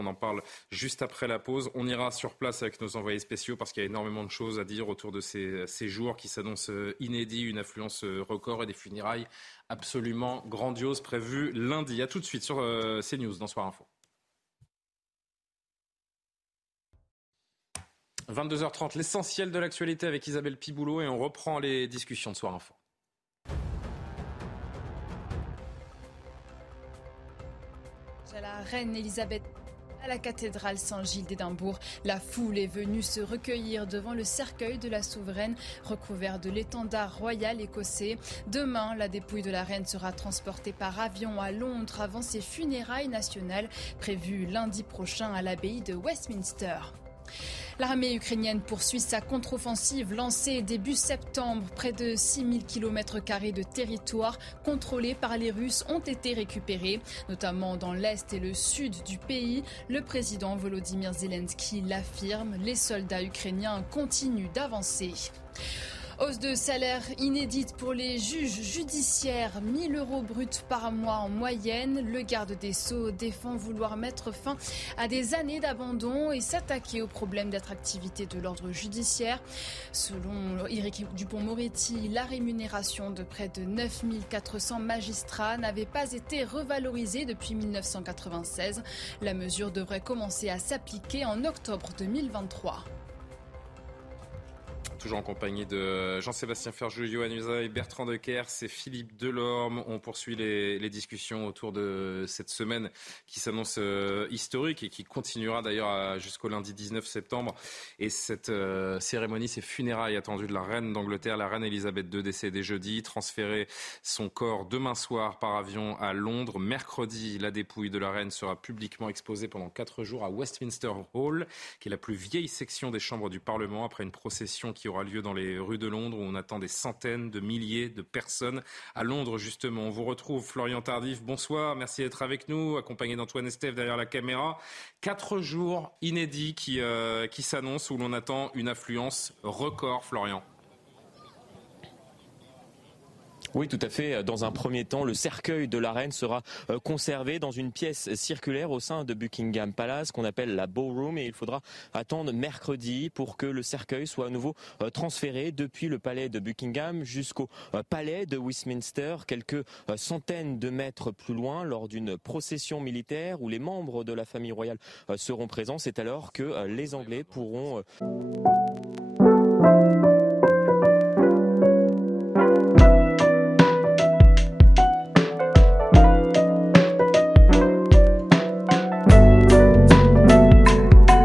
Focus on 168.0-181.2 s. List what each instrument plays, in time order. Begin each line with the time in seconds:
Already playing: synth keys G3 B3 F#4 A4
168.45 upright piano F#5
169.20 synth keys G3 B3 F#4
169.26 synth keys A4
169.60 synth keys F3 D4 E4, upright piano E5
169.65 synth keys C5
170.03 upright piano D5
170.43 upright piano C5
170.68 upright piano B4
170.82 upright piano D5
171.17 synth keys G3 C#4 F4
171.23 synth keys B4
171.62 upright piano C#5
172.35 synth keys G3 C#4 F4
172.41 synth keys B4
172.74 synth keys E3 C4 D4, kick
172.79 synth keys B4, upright piano E5, closed hi-hat
173.19 upright piano D5, closed hi-hat
173.59 upright piano B4, finger snap, snare, closed hi-hat
173.84 upright piano D5
173.98 upright piano E5, closed hi-hat
174.20 kick
174.37 closed hi-hat
174.60 kick
174.77 upright piano F#5, closed hi-hat
175.15 synth keys A4 D5, finger snap, snare, closed hi-hat
175.39 synth keys C5 F#5
175.55 synth keys B4 E5, kick, snare, closed hi-hat
175.80 synth keys A4 D5
175.92 synth keys F3 C#4 D#4, kick, closed hi-hat
175.96 synth keys A#4, upright piano F5
176.04 synth keys B4
176.34 upright piano D#5, closed hi-hat
176.74 upright piano C#5, finger snap, snare, closed hi-hat
176.99 upright piano B4
177.14 upright piano D#5, closed hi-hat
177.36 kick
177.49 synth keys F#3 D4 E4, closed hi-hat
177.55 synth keys B4
177.61 synth keys C5
177.91 upright piano D5, kick, closed hi-hat
178.31 synth keys B4 E5, finger snap, snare, closed hi-hat
178.69 synth keys C5 F#5, snare, closed hi-hat
178.92 synth keys E5 A5
179.06 upright bass G1, ambient pad B2 A3 F#4, synth keys G3 B3 F#4, kick, shaker
179.11 synth keys A4, upright piano E5, closed hi-hat
179.47 synth keys G3 B3 F#4, closed hi-hat, shaker
179.51 synth keys A#4, upright piano D5
179.59 synth keys B4
179.74 upright bass F#1
179.88 upright piano B4, finger snap, snare, closed hi-hat, shaker
180.15 upright piano D5
180.24 synth keys G3 B3 F#4
180.29 synth keys A4, upright piano E5, closed hi-hat, shaker
180.52 kick
180.66 closed hi-hat, high woodblock, shaker
180.92 kick
181.08 upright piano F#5, closed hi-hat, high woodblock, shaker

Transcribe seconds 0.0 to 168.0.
On en parle juste après la pause. On ira sur place avec nos envoyés spéciaux parce qu'il y a énormément de choses à dire autour de ces, jours qui s'annoncent euh, inédits, une affluence record et des funérailles absolument grandioses prévues lundi. À tout de suite sur CNews dans Soir Info. 22h30, l'essentiel de l'actualité avec Isabelle Piboulot et on reprend les discussions de Soir Info. Reine Elisabeth à la cathédrale Saint-Gilles d'Édimbourg. La foule est venue se recueillir devant le cercueil de la souveraine recouvert de l'étendard royal écossais. Demain, la dépouille de la reine sera transportée par avion à Londres avant ses funérailles nationales prévues lundi prochain à l'abbaye de Westminster. L'armée ukrainienne poursuit sa contre-offensive lancée début septembre. Près de 6000 km de territoire contrôlés par les Russes ont été récupérés, notamment dans l'est et le sud du pays. Le président Volodymyr Zelensky l'affirme, les soldats ukrainiens continuent d'avancer. Hausse de salaire inédite pour les juges judiciaires, 1000 euros bruts par mois en moyenne. Le garde des Sceaux défend vouloir mettre fin à des années d'abandon et s'attaquer aux problèmes d'attractivité de l'ordre judiciaire. Selon Éric Dupont-Moretti, la rémunération de près de 9400 magistrats n'avait pas été revalorisée depuis 1996. La mesure devrait commencer à s'appliquer en octobre 2023 toujours en compagnie de Jean-Sébastien Ferjou, Johan et Bertrand Decker, c'est Philippe Delorme. On poursuit les, discussions autour de cette semaine qui s'annonce euh, historique et qui continuera d'ailleurs jusqu'au lundi 19 septembre. Et cette euh, cérémonie, ces funérailles attendues de la reine d'Angleterre, la reine Elisabeth II, décédée jeudi, transférer son corps demain soir par avion à Londres. Mercredi, la dépouille de la reine sera publiquement exposée pendant quatre jours à Westminster Hall, qui est la plus vieille section des chambres du Parlement, après une procession qui aura lieu dans les rues de Londres où on attend des centaines de milliers de personnes à Londres justement. On vous retrouve Florian Tardif. Bonsoir, merci d'être avec nous, accompagné d'Antoine Estève derrière la caméra. Quatre jours inédits qui, euh, qui s'annoncent où l'on attend une affluence record, Florian. Oui, tout à fait. Dans un premier temps, le cercueil de la reine sera euh, conservé dans une pièce circulaire au sein de Buckingham Palace qu'on appelle la Ballroom et il faudra attendre mercredi pour que le cercueil soit à nouveau euh, transféré depuis le palais de Buckingham jusqu'au euh, palais de Westminster, quelques centaines de mètres plus loin, lors d'une procession militaire où les membres de la famille royale seront présents. C'est alors que les Anglais pourront